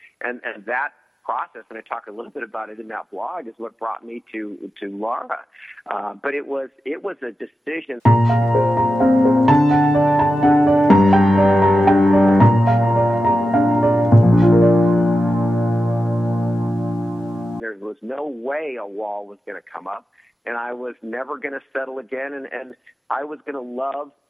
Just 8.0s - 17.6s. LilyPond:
<<
  \new Staff \with { instrumentName = "Upright piano" } { \time 3/4 \key bes \major \tempo 4 = 111 << { bes''4 r2 | a''4 r2 | bes''4 r2 | bes''4 r2 |
<bes, f d' f' bes' d''>2.~ | <bes, f d' f' bes' d''>2. | } \\ { r8 f''8 c''8 bes''8 f''8 c''8 | r8 fis''8 d''8 a''8 fis''8 d''8 | r8 g''8 d''8 bes''8 g''8 d''8 | r8 f''8 d''8 bes''8 f''8 d''8 |
r2. | r2. | } >> }
  \new Staff \with { instrumentName = "Upright piano" } { \clef bass \time 3/4 \key bes \major bes,2 c'4 | d2 d'4 | g,2 d'4 | bes,2 d'4 |
r2. | r2. | }
>>